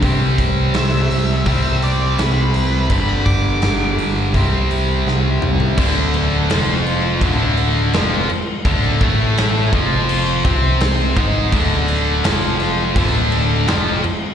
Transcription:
<<
  \new Staff \with { instrumentName = "Lead electric guitar" } { \time 4/4 \key c \lydian \tempo 4 = 84 r4 e''4. d''8 b'8 b'8 | b''16 b''16 d'''2. r8 | r1 | r1 |
r1 | }
  \new Staff \with { instrumentName = "Distorted electric guitar" } { \clef bass \time 4/4 \key c \lydian <c g c'>2 <c g c'>2 | <g, d g>2 <c g c'>2 | <d, d>4 <f, f>4 <d, d>4 <f, f>8 r8 | <d, d>8 <a, a>4 <f, f>4 <c c'>4 <gis, gis>8 |
<d, d>4 <f, f>4 <d, d>4 <f, f>8 r8 | }
  \new Staff \with { instrumentName = "Picked electric bass" } { \clef bass \time 4/4 \key c \lydian c,8 c,8 c,8 c,8 c,8 c,8 c,8 c,8 | g,,8 g,,8 g,,8 g,,8 c,8 c,8 c,8 c,8 | d,,4 f,,4 d,,4 f,,8 r8 | d,,8 a,,4 f,,4 c,4 gis,,8 |
d,,4 f,,4 d,,4 f,,8 r8 | }
  \new DrumStaff \with { instrumentName = "Drums" } \drummode { \time 4/4 <hho bd>8 <hho bd>8 <hho sn>8 hho8 <hho bd>8 hho8 <hho sn>8 hho8 | <hho bd>8 <hho bd>8 <hho sn>8 hho8 <hho bd>8 hho8 sn8 toml16 tomfh16 | <cymc bd>8 cymc8 <cymc sn>8 cymc8 <cymc bd>8 cymc8 <cymc sn>8 cymc8 | <cymc bd>8 <cymc bd>8 <cymc sn>8 <cymc bd>8 cymc8 <cymc bd>8 <cymc sn>8 <cymc bd>8 |
<cymc bd>8 cymc8 <cymc sn>8 <cymc sn>8 <cymc bd>8 cymc8 <cymc sn>8 cymc8 | }
>>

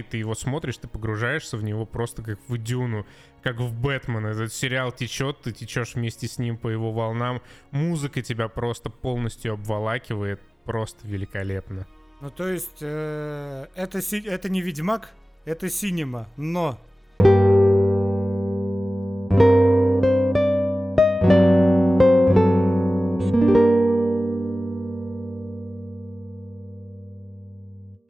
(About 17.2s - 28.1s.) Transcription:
\new Staff \with { instrumentName = "Nylon-string guitar" } { \time 6/8 \key g \minor \tempo 4. = 54 << { g'2~ g'8 r8 | bes'4 c''8 d''4 ees''8 | d''4 c''8 a'4. | <g, bes d' g' bes'>2.~ |
<g, bes d' g' bes'>2. | } \\ { <g, g bes>2. | <g, g c'>2. | <g, fis c'>4. <g, fis c'>4. | r2. |
r2. | } >> }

